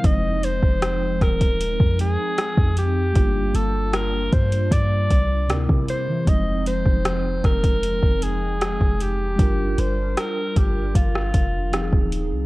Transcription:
<<
  \new Staff \with { instrumentName = "Alto saxophone" } { \time 4/4 \key f \dorian \tempo 4 = 77 ees''8 c''4 bes'4 aes'4 g'8~ | g'8 a'8 bes'8 c''8 d''4 r8 c''8 | ees''8 c''4 bes'4 aes'4 g'8~ | g'8 c''8 bes'8 g'8 f'4. r8 | }
  \new Staff \with { instrumentName = "Tine electric piano" } { \time 4/4 \key f \dorian <f aes c' ees'>1 | <g bes d' f'>2. <c c' d' e' bes'>4 | <f aes c' ees'>1 | <g d' f' bes'>2. <f c' ees' g' aes'>4 | }
  \new Staff \with { instrumentName = "Analog synth pad" } { \time 4/4 \key f \dorian <f aes c' ees'>1 | <g bes d' f'>2. <c bes e'>4 | <f aes c' ees'>1 | <g d' f' bes'>2. <f c' ees' aes'>4 | }
  \new Staff \with { instrumentName = "808-style bass" } { \clef bass \time 4/4 \key f \dorian f,,8. f,,8. ees,,8. f,8 r8 f,8. | g,,8 g,,4 g,8 g,8 c,8 d,16 c8 e16 | f,,8. f,,8. f,,8. f,,4 f,,8. | g,,8 g,,8 r8 g,,8 g,,8 f,,8. ees,,8 c,16 | }
  \new DrumStaff \with { instrumentName = "Drums" } \drummode { \time 4/4 <hh bd>8 hh16 bd16 <hh ss>8 <hh bd ss>16 <hh bd>16 hh16 bd16 hh8 <hh ss>16 bd16 hh8 | <hh bd>8 hh8 <hh ss>8 <hh bd>16 hh16 <hh bd>8 <hh bd>8 <hh ss>16 bd16 hh8 | <hh bd>8 hh16 bd16 <hh ss>8 <hh bd ss>16 <hh bd>16 hh16 bd16 hh8 <hh ss>16 bd16 hh8 | <hh bd>8 hh8 <hh ss>8 <hh bd>8 <hh bd>16 ss16 <hh bd>8 <hh ss>16 bd16 hh8 | }
>>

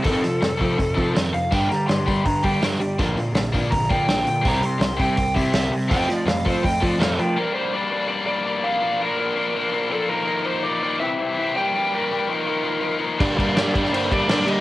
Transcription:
<<
  \new Staff \with { instrumentName = "String machine" } { \time 4/4 \key g \minor \tempo 4 = 164 r1 | r1 | r1 | r1 |
r1 | r1 | r1 | r1 |
r1 | <bes' d'' g'' d'''>1 | }
  \new Staff \with { instrumentName = "Lead electric guitar" } { \time 4/4 \key g \minor << { a'2. r8 f''8 | g''8 bes''8 c'''4 bes''8 g''8 r4 | r2 bes''8 g''4 g''8 | bes''8 c'''4 g''4 e''4 r8 |
g''8 d''8 f''8 c''8 g''8 d''8 f''8 g''8 | r1 | r1 | r1 |
r1 | r1 | } \\ { r1 | r1 | r1 | r1 |
r2. a'8 bes'8~ | bes'8 c''8 d''4 d''8 d''4 f''8~ | f''8 bes'2~ bes'8 a'8 bes'8~ | bes'8 c''8 d''4 e''8 e''4 g''8~ |
g''8 bes'2. r8 | d''4 d''4 c''8 d''4 ees''8 | } >> }
  \new Staff \with { instrumentName = "Overdriven electric guitar" } { \time 4/4 \key g \minor <f c' ees' a'>8 r4 <f c' ees' a'>8 r8 <f c' ees' a'>8 r4 | <bes d' g'>8 r4 <bes d' g'>8 r8 <bes d' g'>8 r4 | <f bes d'>8 r4 <f bes d'>8 r8 <f bes d'>8 r4 | <g c' e' g'>8 r4 <g c' e' g'>8 r8 <g c' e' g'>8 r4 |
<f c' f' a'>8 r4 <f c' f' a'>8 r8 <f c' f' a'>8 r4 | <g bes d'>8 <g bes d'>8 <g bes d'>8 <g bes d'>8 <g bes d'>8 <g bes d'>8 <g bes d'>8 <g bes d'>8 | <f bes d'>8 <f bes d'>8 <f bes d'>8 <f bes d'>8 <f bes d'>8 <f bes d'>8 <f bes d'>8 <f bes ees'>8 | <f bes ees'>8 <f bes ees'>8 <f bes ees'>8 <f bes ees'>8 <e c' e' g'>8 <e c' e' g'>8 <e c' e' g'>8 <g bes d' g'>8 |
<g bes d' g'>8 <g bes d' g'>8 <g bes d' g'>8 <f bes ees'>8 <f bes ees'>8 <f bes ees'>8 <f bes ees'>8 <f bes ees'>8 | <g bes d'>8 <g bes d'>8 <g bes d'>8 <g bes d'>8 <g bes d'>8 <g bes d'>8 <g bes d'>8 <g bes d'>8 | }
  \new Staff \with { instrumentName = "Overdriven electric guitar" } { \clef bass \time 4/4 \key g \minor <f, c ees>8 <f, c>8 <f, c>8 <f, c>8 <f, c>8 <f, c>8 <f, c ees>8 <f, c>8 | <g, d g>8 <g, d>8 <g, d>8 <g, d>8 <g, d>8 <g, d>8 <g, d g>8 <g, d>8 | <bes, d f>8 <bes, d>8 <bes, d>8 <bes, d>8 <bes, d>8 <bes, d>8 <bes, d f>8 <bes, d>8 | <c g c'>8 <c g>8 <c g>8 <c g>8 <c g>8 <c g>8 <c g c'>8 <c g>8 |
<f a c'>8 <f a>8 <f a>8 <f a>8 <f a>8 <f a>8 <f a c'>8 <f a>8 | r1 | r1 | r1 |
r1 | <g, d g bes d'>8 <g, d g bes d'>8 <g, d g bes d'>8 <g, d g bes d'>8 <g, d g bes d'>8 <g, d g bes d'>8 <g, d g bes d'>8 <g, d g bes d'>8 | }
  \new Staff \with { instrumentName = "Picked electric bass" } { \clef bass \time 4/4 \key g \minor f,8 f8 f,8 f8 f,8 f8 f,8 f,8 | g,8 g8 g,8 g8 g,8 g8 g,8 g8 | bes,,8 bes,8 bes,,8 bes,8 bes,,8 bes,8 bes,,8 bes,8 | c,8 c8 c,8 c8 c,8 c8 c,8 c8 |
f,8 f8 f,8 f8 f,8 f8 f,8 f8 | r1 | r1 | r1 |
r1 | g,8 g8 g,8 g16 r16 g,8 g8 g,8 g8 | }
  \new DrumStaff \with { instrumentName = "Drums" } \drummode { \time 4/4 <hho bd>8 <hho sn>8 <hho sn>8 <hho bd>8 <hho bd>8 <hho bd>8 <hho sn>8 hho8 | <hho bd>8 <hho sn>8 <hho sn>8 <hho bd>8 <hho bd>8 <hho bd>8 <hho sn>8 hho8 | <hho bd>8 hho8 <hho sn>8 <hho bd>8 <hho bd>8 <hho bd>8 <hho sn>8 hho8 | <hho bd>8 hho8 <hho sn>8 <hho bd>8 <hho bd>8 <hho bd>8 <hho sn>8 hho8 |
<hho bd>8 <hho sn>8 <hho sn>8 <hho bd>8 <hho bd>8 <hho bd>8 <hho sn>8 hho8 | r4 r4 r4 r4 | r4 r4 r4 r4 | r4 r4 r4 r4 |
r4 r4 r4 r4 | <cymc bd>8 <cymc bd>8 <cymc sn>8 <cymc bd>16 sn16 cymc8 <cymc bd>8 <cymc sn>8 cymc8 | }
>>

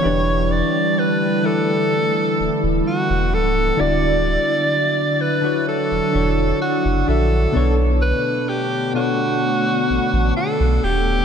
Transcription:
<<
  \new Staff \with { instrumentName = "Alto saxophone" } { \time 4/4 \key b \minor \tempo 4 = 64 cis''8 d''8 b'8 a'4 r8 fis'8 a'8 | d''4. b'8 a'4 fis'8 a'8 | r8 b'8 g'8 fis'4. a'8 g'8 | }
  \new Staff \with { instrumentName = "Synth keys" } { \time 4/4 \key b \minor <e d' e' g' b'>4. <e g e' b' d''>4.~ <e g e' b' d''>16 r8. | <d d' e' fis' d''>4.~ <d d' e' fis' d''>16 <d d' e' fis' cis''>8. <d d' e' fis' cis''>4 <d d' e' fis' e''>8 | <b, b d' a' cis''>4. <b, b d' a' cis''>4.~ <b, b d' a' cis''>16 r8. | }
  \new Staff \with { instrumentName = "Ambient pad" } { \time 4/4 \key b \minor << { <d e'>1~ | <d e'>1 | <d d'>1 | } \\ { <g a>2 b2 | <fis d'>1 | <a b>1 | } >> }
  \new Staff \with { instrumentName = "Sub bass" } { \clef bass \time 4/4 \key b \minor e,,8. r4. r16 d,,16 d,,16 r16 e,,16 cis,,8 | d,,8. r4. e,,16 e,,8 r16 fis,,16 ais,,8 | b,,8. r4. r16 a,,16 a,,16 r16 b,,16 dis,,8 | }
>>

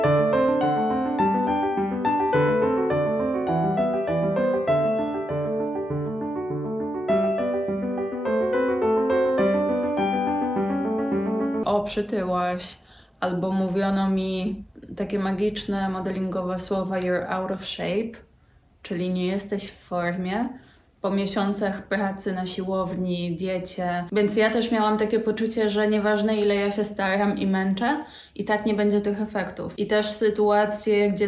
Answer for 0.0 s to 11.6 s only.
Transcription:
<<
  \new Staff \with { instrumentName = "Grand piano" } { \time 4/4 \key g \major \tempo 4 = 104 d''8 c''8 fis''4 a''8 g''4 a''8 | b'8 a'8 d''4 fis''8 e''8 d''8 c''8 | e''4 d''2~ d''8 r8 | e''8 d''4. c''8 b'8 a'8 c''8 |
d''4 g''2~ g''8 r8 | }
  \new Staff \with { instrumentName = "Grand piano" } { \time 4/4 \key g \major d16 a16 c'16 d'16 d16 a16 c'16 d'16 g16 b16 d'16 g'16 g16 b16 d'16 g'16 | d16 a16 c'16 fis'16 d16 a16 c'16 fis'16 e16 g16 b16 g'16 e16 g16 b16 g'16 | d16 a16 d'16 g'16 d16 a16 d'16 g'16 d16 a16 d'16 fis'16 d16 a16 d'16 fis'16 | g16 g'16 b16 g'16 g16 b16 g'16 b16 a16 fis'16 c'16 fis'16 a16 c'16 fis'16 c'16 |
g16 d'16 b16 d'16 g16 b16 d'16 b16 g16 cis'16 a16 cis'16 g16 a16 cis'16 a16 | }
>>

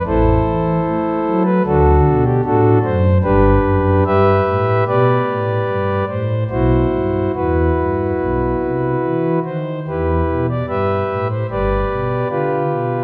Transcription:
<<
  \new Staff \with { instrumentName = "Pipe organ" } { \time 4/4 \key g \major \tempo 4 = 74 <e' a' c''>4.~ <e' a' c''>16 b'16 <d' fis' a'>8. g'16 <d' fis' a'>8 c''8 | <d' g' b'>4 <g' b' e''>4 <g' b' d''>4. c''8 | <e' fis' c''>4 <e' fis' b'>2~ <e' fis' b'>8 c''8 | <e' g' b'>8. d''16 <g' b' e''>8. c''16 <g' b' d''>4 <f' g' b'>4 | }
  \new Staff \with { instrumentName = "Pipe organ" } { \clef bass \time 4/4 \key g \major <a,, a,>8 e8 a8 fis8 <d, d>8 b,8 a,8 fis,8 | <g,, g,>8 fis,8 g,8 a,8 b,8 a,8 g,8 a,8 | <b,, b,>8 g,8 e,8 g,8 <b,, b,>8 c8 e8 dis8 | <e, e>8 b,8 g,8 a,8 <g,, g,>8 b,8 d8 b,8 | }
>>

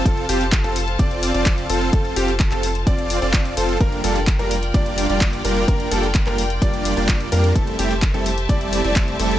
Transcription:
<<
  \new Staff \with { instrumentName = "String section" } { \time 4/4 \key f \major \tempo 4 = 128 <f' a' c'' a''>1~ | <f' a' c'' a''>1 | <f' bes' d'' g''>1~ | <f' bes' d'' g''>1 |
<g' c'' e'' a''>1 | }
  \new Staff \with { instrumentName = "Grand piano" } { \time 4/4 \key f \major a'8 g'16 r8 a'16 r8 d''8. d''8. a'8 | a'8 g'16 r8 a'16 r8 d''8. d''8. a'8 | bes'8 a'16 r8 bes'16 r8 d''8. d''8. bes'8 | bes'8 a'16 r8 bes'16 r8 d''8. d''8. bes'8 |
a'8 g'16 r8 a'16 r8 d''8. d''8. a'8 | }
  \new Staff \with { instrumentName = "Supersaw synth" } { \time 4/4 \key f \major <c' f' a'>8 <c' f' g'>16 r8 <c' f' a'>16 r8 <c' f' d''>8. <c' f' d''>8. <c' f' a'>8 | <c' f' a'>8 <c' f' g'>16 r8 <c' f' a'>16 r8 <c' f' d''>8. <c' f' d''>8. <c' f' a'>8 | <g bes d' f' bes'>8 <g bes d' f' a'>16 r8 <g bes d' f' bes'>16 r8 <g bes d' f' d''>8. <g bes d' f' d''>8. <g bes d' f' bes'>8 | <g bes d' f' bes'>8 <g bes d' f' a'>16 r8 <g bes d' f' bes'>16 r8 <g bes d' f' d''>8. <g bes d' f' d''>8. <g bes d' f' bes'>8 |
<g a c' e' a'>8 <g a c' e' g'>16 r8 <g a c' e' a'>16 r8 <g a c' e' d''>8. <g a c' e' d''>8. <g a c' e' a'>8 | }
  \new Staff \with { instrumentName = "Sub bass" } { \clef bass \time 4/4 \key f \major f,,8 f,,8. f,,8. f,,8. f,,8. f,,8 | f,,8 f,,8. f,,8. f,,8. f,,8. f,,8 | f,,8 f,,8. f,,8. f,,8. f,,8. f,,8 | f,,8 f,,8. f,,8. f,,8. f,,8. f,8 |
f,,8 f,,8. f,,8. f,,8. f,,8. f,,8 | }
  \new DrumStaff \with { instrumentName = "Drums" } \drummode { \time 4/4 <hh bd>16 hh16 hho16 hh16 <hc hh bd>16 hh16 hho16 hh16 <hh bd>16 hh16 hho16 hh16 <hc hh bd>16 hh16 hho16 hh16 | <hh bd>16 hh16 hho16 hh16 <hc hh bd>16 <hc hh>16 hho16 hh16 <hh bd>16 hh16 hho16 hh16 <hc hh bd>16 hh16 hho16 hh16 | <hh bd>16 hh16 hho16 hh16 <hc hh bd>16 hh16 hho16 hh16 <hh bd>16 hh16 hho16 hh16 <hc hh bd>16 hh16 hho16 hh16 | <hh bd>16 hh16 hho16 hh16 <hc hh bd>16 <hc hh>16 hho16 hh16 <hh bd>16 hh16 hho16 hh16 <hc hh bd>16 hh16 hho16 hh16 |
<hh bd>16 hh16 hho16 hh16 <hc hh bd>16 hh16 hho16 hh16 <hh bd>16 hh16 hho16 hh16 <hc hh bd>16 hh16 hho16 hh16 | }
>>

